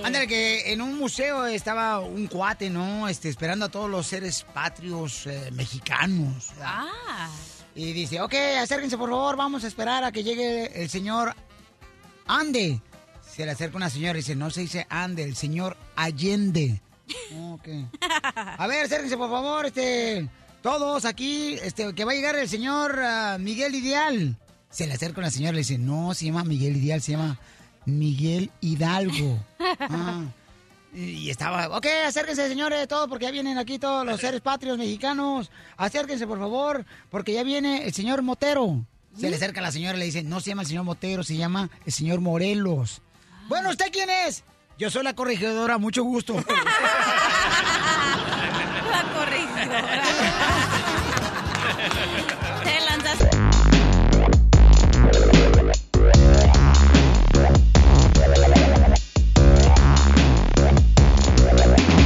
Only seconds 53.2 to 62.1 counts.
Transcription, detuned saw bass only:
53.32 54.11 G#1 loud
54.53 54.92 G#1 loud
54.93 55.02 B1 loud
56.54 57.33 C#2 medium
57.75 58.14 C#2 loud
59.76 60.55 C#2 loud
60.97 61.36 C#2 loud
61.78 61.96 E2 medium
61.98 62.05 C#2 loud

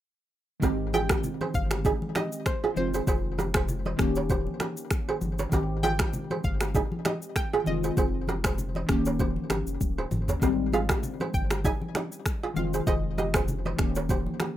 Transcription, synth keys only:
0.60 2.71 D#3 medium
0.60 2.72 G#3 medium
0.60 2.73 C4 medium
0.65 2.74 G4 medium
2.74 3.95 D#3 medium
2.74 3.96 G#3 medium
2.74 3.97 C4 medium
2.79 3.98 F4 medium
3.96 5.48 D#3 medium
3.96 5.49 A#3 medium
3.96 5.49 C#4 medium
4.02 5.50 G4 medium
5.49 7.61 D#3 medium
5.49 7.62 G#3 medium
5.49 7.63 C4 medium
5.54 7.64 G4 medium
7.64 8.85 D#3 medium
7.64 7.73 G3 soft
7.64 8.87 C4 medium
7.69 8.89 G#3 medium
7.69 8.88 F4 medium
8.87 10.38 D#3 medium
8.87 10.39 A#3 medium
8.87 10.39 C#4 medium
8.92 10.40 G4 medium
10.40 12.51 D#3 medium
10.40 12.52 G#3 medium
10.40 12.53 C4 medium
10.45 12.54 G3 medium
12.54 13.75 D#3 medium
12.54 13.76 G#3 medium
12.54 13.77 C4 medium
12.59 13.78 F4 medium
13.76 14.57 D#3 medium
13.76 14.57 A#3 medium
13.76 14.57 C#4 medium
13.81 14.57 G4 medium

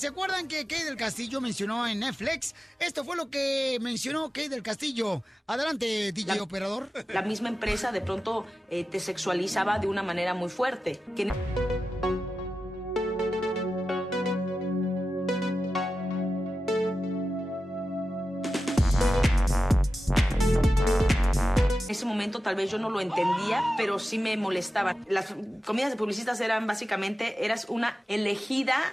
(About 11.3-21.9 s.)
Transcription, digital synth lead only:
11.56 11.65 B4 medium
11.70 11.76 B4 medium
12.96 13.16 A4 medium
13.19 13.28 A4 medium
13.33 13.39 A4 medium
13.42 13.51 A4 medium
13.56 13.62 A4 medium
14.12 14.21 B4 medium
14.26 14.32 B4 medium
15.29 15.37 B4 medium
15.42 15.48 B4 medium
16.68 16.88 A4 medium
19.01 19.09 B4 medium
19.14 19.20 B4 medium
20.40 20.61 A4 medium
20.64 20.72 A4 medium
20.77 20.83 A4 medium
20.87 20.95 A4 medium
21.00 21.06 A4 medium
21.57 21.65 B4 medium
21.70 21.76 B4 medium

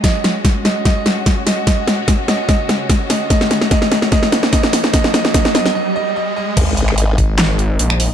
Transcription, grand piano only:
0.04 0.57 D#5 medium
0.65 0.84 D#5 medium
0.85 1.39 D#5 medium
1.47 1.65 D#5 medium
1.67 2.21 D#5 medium
2.28 2.47 D#5 medium
2.49 3.02 D#5 medium
3.10 3.29 D#5 medium
3.30 3.70 D#5 loud
3.71 4.10 D#5 medium
4.12 4.51 D#5 loud
4.53 4.92 D#5 loud
4.94 5.12 D#5 loud
5.14 5.33 D#5 loud
5.34 5.53 D#5 loud
5.55 5.74 D#5 loud
5.75 5.94 D#5 loud
5.96 6.15 D#5 loud
6.16 6.35 D#5 loud
6.36 6.55 D#5 loud

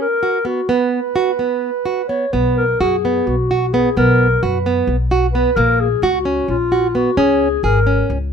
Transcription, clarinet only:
0.01 0.48 A#4 medium
0.46 0.71 F#4 medium
0.69 2.07 B4 medium
2.08 2.34 C#5 medium
2.32 2.56 B4 medium
2.57 2.82 A#4 medium
2.80 3.28 G#4 medium
3.27 3.74 F#4 medium
3.73 3.96 G#4 medium
3.98 4.44 A#4 medium
4.43 4.94 B4 medium
5.33 5.57 B4 medium
5.55 5.82 A#4 medium
5.80 6.05 G#4 medium
6.03 6.49 F#4 medium
6.49 6.97 F4 medium
6.95 7.19 F#4 medium
7.18 7.64 G#4 medium
7.64 8.13 A#4 medium

